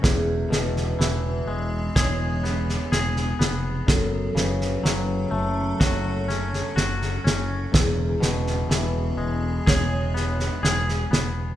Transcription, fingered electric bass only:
\new Staff \with { instrumentName = "Fingered electric bass" } { \clef bass \time 4/4 \key e \mixolydian \tempo 4 = 62 e,,8 e,,8 e,,8 e,,8 e,,4 e,,8 eis,,8 | fis,,8 fis,,8 fis,,8 fis,,8 fis,,4 fis,,8 fis,,8 | e,,8 e,,8 e,,8 e,,8 e,,4 e,,8 e,,8 | }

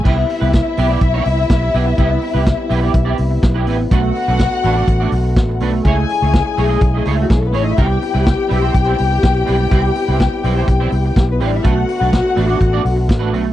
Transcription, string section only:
\new Staff \with { instrumentName = "String section" } { \time 4/4 \key c \lydian \tempo 4 = 124 <e' e''>1~ | <e' e''>2.~ <e' e''>8 r8 | <fis' fis''>2.~ <fis' fis''>8 r8 | <gis' gis''>2~ \tuplet 3/2 { <gis' gis''>4 r16 <fis fis'>16 <gis gis'>16 <a a'>16 <b b'>16 <cis' cis''>16 <dis' dis''>16 <e' e''>16 } |
<g' g''>1~ | <g' g''>2.~ \tuplet 3/2 { <g' g''>16 r16 <b b'>16 <c' c''>16 <d' d''>16 <e' e''>16 } | <fis' fis''>2.~ <fis' fis''>8 r8 | }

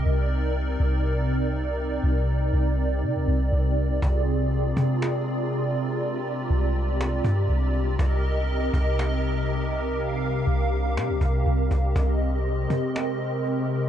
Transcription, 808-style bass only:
\new Staff \with { instrumentName = "808-style bass" } { \clef bass \time 4/4 \key c \minor \tempo 4 = 121 c,4. c,2~ c,8 | c,4 c,4 c16 c,16 c,8 c,4 | c,4. c2~ c8~ | c4 c,4. g,8 c,4 |
c,4. c,2~ c,8~ | c,4 c,4 c16 c,16 c,8 c,8 c,8 | c,4. c2~ c8 | }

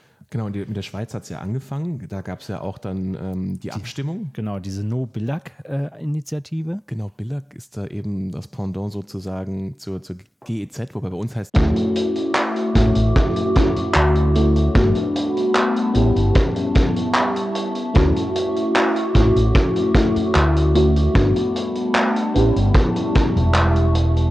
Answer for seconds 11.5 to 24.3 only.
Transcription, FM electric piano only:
\new Staff \with { instrumentName = "FM electric piano" } { \time 4/4 \key d \major \tempo 4 = 75 <a cis' e' fis'>4. <a cis' e' fis'>4 <a cis' e' fis'>4 <a cis' e' fis'>8 | <a b d' fis'>4. <b cis' e' g'>2~ <b cis' e' g'>8 | <a cis' e' fis'>4. <a cis' e' fis'>4 <a cis' e' fis'>4 <a cis' e' fis'>8 | <a b d' fis'>4. <b cis' e' g'>2~ <b cis' e' g'>8 | }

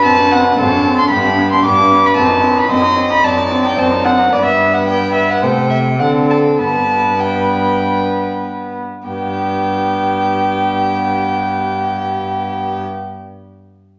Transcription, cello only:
\new Staff \with { instrumentName = "Cello" } { \clef bass \time 4/4 \key g \major \tempo 4 = 99 fis,4 fis,4 g,4 g,4 | fis,4 fis,4 fis,4 fis,4 | g,2 c4 d4 | g,2.~ g,8 r8 |
g,1~ | g,1 | }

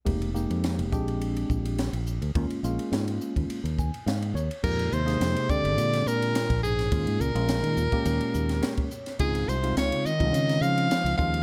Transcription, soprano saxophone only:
\new Staff \with { instrumentName = "Soprano saxophone" } { \time 4/4 \key ees \mixolydian \tempo 4 = 105 r1 | r1 | bes'8 c''4 d''4 bes'4 aes'8~ | aes'8 bes'2. r8 |
aes'8 c''8 des''8 ees''4 f''4 f''8 | }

